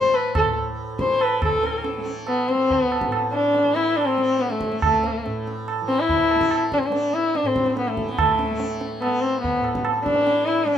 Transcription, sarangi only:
Already playing: C5
0.15 B4
0.37 A4
1.00 C5
1.23 B4
1.44 A4
2.29 B3
2.49 C4
2.72 B3
3.32 D4
3.75 E4
3.96 D4
4.06 C4
4.41 B3
4.52 A3
4.85 A3
5.88 C4
5.99 E4
6.73 D4
6.79 C4
6.85 D4
7.14 E4
7.36 D4
7.47 C4
7.78 B3
7.88 A3
8.12 B3
8.19 A3
9.01 B3
9.21 C4
9.41 B3
10.04 D4
10.46 E4
10.65 D4

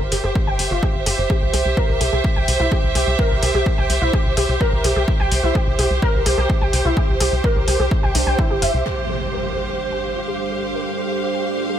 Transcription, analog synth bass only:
0.00 G1
0.12 G1
0.24 G1
0.47 G1
0.59 G1
0.71 G1
0.95 G1
1.06 G1
1.18 G1
1.42 C2
1.54 C2
1.66 C2
1.89 C2
2.01 C2
2.13 C2
2.36 C2
2.48 C2
2.60 C2
2.84 C2
2.95 C2
3.07 C2
3.31 C2
3.43 C2
3.54 C2
3.78 C2
3.90 C2
4.02 C2
4.25 C2
4.37 C2
4.49 C2
4.73 C2
4.84 C2
4.96 C2
5.20 C2
5.31 C2
5.43 C2
5.67 C2
5.79 C2
5.91 C2
6.14 C2
6.26 C2
6.38 C2
6.62 C2
6.73 C2
6.85 C2
7.09 C2
7.20 C2
7.32 C2
7.56 C2
7.68 C2
7.80 C2
8.03 C2
8.15 C2
8.27 C2
8.50 G1
8.62 G1
8.74 C2

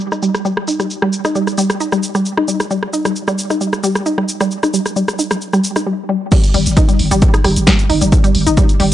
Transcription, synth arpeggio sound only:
0.12 D#4
0.23 G3
0.45 G3
0.68 D#4
0.80 G3
1.02 G3
1.25 D#4
1.35 G3
1.58 G3
1.80 D#4
1.92 G3
2.15 G3
2.37 D#4
2.48 G3
2.71 G3
2.93 D#4
3.05 G3
3.28 G3
3.50 D#4
3.61 G3
3.83 G3
4.06 D#4
4.18 G3
4.40 G3
4.63 D#4
4.74 G3
4.96 G3
5.19 D#4
5.31 G3
5.53 G3
5.76 D#4
5.86 G3
6.09 G3
6.32 G3
6.54 G3
6.77 D#4
6.89 G3
7.11 G3
7.34 D#4
7.44 G3
7.67 G3
7.90 D#4
8.01 G3
8.24 G3
8.47 D#4
8.57 G3
8.80 G3

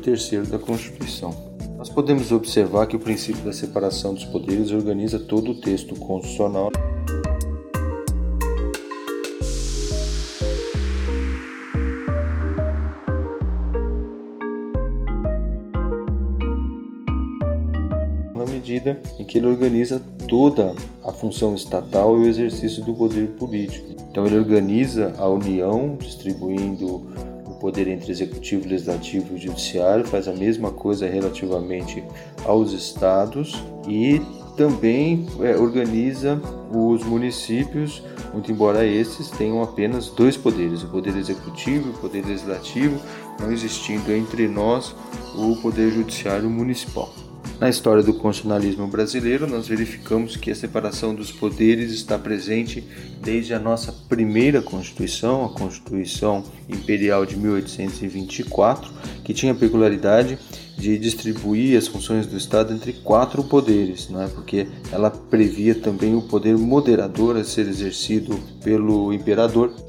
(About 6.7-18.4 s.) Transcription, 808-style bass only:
6.74 D#2
7.24 D2
7.74 D#2
8.07 A#1
9.41 F1
9.91 G#1
10.41 G#1
10.74 C2
11.74 C2
12.08 D#2
12.58 D2
13.08 D#2
13.41 A#1
14.74 F1
15.24 G#1
15.74 G#1
16.08 C2
17.08 C2
17.41 D#2
17.91 D2

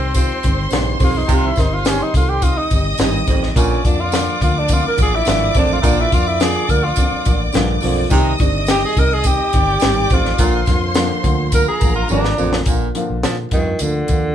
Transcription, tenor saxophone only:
Already playing: C4
0.16 C4
1.04 F4
1.17 D#4
1.33 F4
1.47 E4
1.60 D#4
1.74 F4
1.88 C#4
2.02 D#4
2.16 F4
2.30 G4
2.43 F4
2.57 D#4
3.57 C#4
3.86 D4
4.00 F4
4.43 F4
4.58 D4
4.73 F4
4.88 A#4
5.02 G#4
5.15 E4
5.58 D4
5.73 F4
5.81 D4 E4
6.00 E4
6.13 F4
6.27 E4
6.41 G#4
6.70 A#4
6.84 F4
8.70 G4
8.85 G#4
8.99 A#4
9.13 G#4
9.27 G4
10.14 F4
11.54 A#4
11.68 G#4
11.95 F4
12.11 D4
13.24 F3
13.53 D#3
13.82 D3

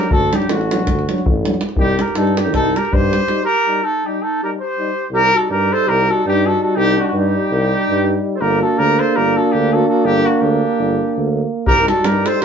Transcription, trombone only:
0.32 F#3
0.70 F#3
1.09 F#3
1.46 F#3
1.77 G3
2.16 G3
2.54 G3
2.93 G3
3.28 G3
3.66 G3
4.06 G3
4.44 G3
4.78 G3
5.11 G3
8.40 A#3
11.68 G3

